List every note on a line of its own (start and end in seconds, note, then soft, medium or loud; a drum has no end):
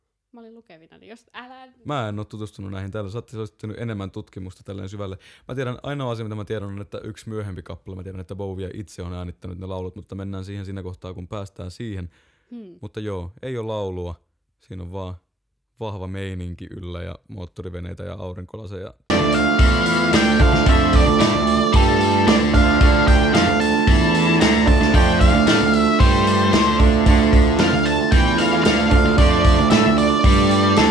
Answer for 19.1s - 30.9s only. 19.10 20.43 D3 medium
19.10 20.42 F3 medium
19.10 20.40 A3 medium
19.10 20.39 D4 medium
19.10 19.34 D5 medium
19.19 19.44 D2 medium
19.19 19.41 D3 medium
19.32 20.10 F5 medium
19.32 open hi-hat soft
19.59 20.09 E2 medium
19.59 20.12 E3 loud
19.59 kick loud
19.59 open hi-hat medium
19.86 open hi-hat medium
20.13 20.38 D2 medium
20.13 20.38 D3 medium
20.13 20.40 G5 medium
20.13 snare medium
20.13 open hi-hat medium
20.39 20.53 D2 medium
20.39 20.51 D3 medium
20.39 20.65 D3 medium
20.39 20.67 F3 medium
20.39 20.68 A3 medium
20.39 20.69 D4 medium
20.39 20.66 F5 medium
20.39 kick medium
20.39 open hi-hat soft
20.52 20.66 D2 medium
20.52 20.66 D3 medium
20.52 snare soft
20.66 21.04 F2 medium
20.66 22.56 D3 medium
20.66 21.06 F3 medium
20.66 22.55 F3 medium
20.66 22.54 A3 medium
20.66 22.53 D4 medium
20.66 20.96 E5 medium
20.66 kick medium
20.66 open hi-hat medium
20.93 21.77 D5 medium
20.93 kick medium
20.93 open hi-hat soft
21.06 21.20 D2 medium
21.06 21.20 D3 medium
21.19 21.33 A2 loud
21.19 21.33 A3 medium
21.19 snare loud
21.19 open hi-hat medium
21.32 21.59 D2 medium
21.32 21.55 D3 medium
21.47 open hi-hat soft
21.73 22.24 G2 medium
21.73 22.26 G3 loud
21.73 22.25 A4 medium
21.73 kick medium
21.73 open hi-hat medium
22.01 open hi-hat soft
22.27 22.77 D2 medium
22.27 22.80 D3 loud
22.27 22.35 D5 medium
22.27 snare medium
22.27 open hi-hat medium
22.53 22.79 D3 medium
22.53 22.81 F3 medium
22.53 22.82 A3 medium
22.53 22.83 D4 medium
22.53 23.04 F5 medium
22.53 kick medium
22.53 open hi-hat soft
22.80 23.30 D2 medium
22.80 24.69 D3 medium
22.80 23.33 D3 loud
22.80 24.68 F3 medium
22.80 24.67 A3 loud
22.80 24.66 D4 medium
22.80 kick loud
22.80 open hi-hat medium
23.08 23.34 G5 loud
23.08 kick medium
23.08 open hi-hat soft
23.34 23.47 F2 medium
23.34 23.47 F3 medium
23.34 23.59 F5 medium
23.34 snare medium
23.34 open hi-hat medium
23.47 23.72 D2 medium
23.47 23.69 D3 medium
23.60 24.37 A5 loud
23.60 open hi-hat soft
23.87 24.37 E2 medium
23.87 24.40 E3 medium
23.87 kick medium
23.87 open hi-hat medium
24.14 open hi-hat soft
24.41 24.66 D2 medium
24.41 24.66 D3 medium
24.41 24.68 A#5 loud
24.41 snare loud
24.41 open hi-hat medium
24.66 24.80 D2 medium
24.66 24.80 D3 medium
24.66 24.92 D3 medium
24.66 24.93 F3 medium
24.66 24.94 A3 medium
24.66 24.95 D4 medium
24.66 24.95 A5 medium
24.66 kick medium
24.66 open hi-hat soft
24.81 24.93 D2 medium
24.81 24.93 D3 medium
24.81 snare soft
24.92 25.31 F2 medium
24.92 26.83 D3 medium
24.92 26.81 F3 medium
24.92 25.33 F3 loud
24.92 26.80 A3 loud
24.92 26.79 D4 loud
24.92 25.19 G5 loud
24.92 kick medium
24.92 open hi-hat medium
25.20 25.77 F5 loud
25.20 kick medium
25.20 open hi-hat medium
25.34 25.46 D2 medium
25.34 25.48 D3 medium
25.47 25.60 A2 medium
25.47 25.60 A3 medium
25.47 snare medium
25.47 open hi-hat medium
25.60 25.85 D2 medium
25.60 25.82 D3 medium
25.73 open hi-hat soft
25.77 26.03 E5 loud
26.00 26.50 G2 medium
26.00 26.53 G3 medium
26.00 26.76 C5 medium
26.00 kick loud
26.00 open hi-hat medium
26.27 open hi-hat soft
26.52 27.03 D2 medium
26.52 27.05 D3 loud
26.52 snare loud
26.52 open hi-hat medium
26.79 27.05 D3 medium
26.79 27.07 F3 medium
26.79 27.08 A3 medium
26.79 27.09 D4 medium
26.79 kick medium
26.79 open hi-hat soft
27.05 27.56 D2 medium
27.05 28.93 D3 medium
27.05 27.59 D3 loud
27.05 28.92 F3 medium
27.05 28.91 A3 medium
27.05 28.89 D4 medium
27.05 kick medium
27.05 open hi-hat medium
27.33 kick medium
27.33 open hi-hat soft
27.58 27.72 F2 medium
27.58 27.72 F3 loud
27.58 27.87 F5 medium
27.58 snare loud
27.58 open hi-hat medium
27.73 27.98 D2 medium
27.73 27.94 D3 medium
27.85 28.11 A5 loud
27.85 open hi-hat soft
28.12 28.62 E2 medium
28.12 28.65 E3 medium
28.12 28.40 G5 loud
28.12 kick loud
28.12 open hi-hat medium
28.38 28.63 F5 medium
28.38 open hi-hat soft
28.64 28.90 D2 medium
28.64 28.92 D3 medium
28.64 29.14 F5 loud
28.64 snare loud
28.64 open hi-hat medium
28.90 29.04 D2 medium
28.90 29.05 D3 medium
28.90 29.16 D3 medium
28.90 29.18 F3 medium
28.90 29.19 A3 medium
28.90 29.20 D4 medium
28.90 kick medium
28.90 open hi-hat soft
29.06 29.17 D2 medium
29.06 29.18 D3 medium
29.17 29.55 F2 medium
29.17 30.90 D3 medium
29.17 30.90 F3 medium
29.17 29.58 F3 loud
29.17 30.90 A3 medium
29.17 30.90 D4 medium
29.17 29.68 D5 loud
29.17 kick medium
29.17 open hi-hat medium
29.44 kick medium
29.44 open hi-hat medium
29.59 29.71 D2 medium
29.59 29.72 D3 medium
29.70 29.84 A2 loud
29.70 29.84 A3 medium
29.70 29.98 E5 loud
29.70 snare medium
29.70 open hi-hat medium
29.86 30.10 D2 medium
29.86 30.07 D3 medium
29.98 30.80 D5 medium
29.98 open hi-hat soft
30.24 30.73 G2 medium
30.24 30.77 G3 loud
30.24 kick loud
30.24 open hi-hat medium
30.51 open hi-hat soft
30.76 30.90 D2 loud
30.76 30.90 D3 medium
30.76 30.90 A4 medium
30.76 snare medium
30.76 open hi-hat medium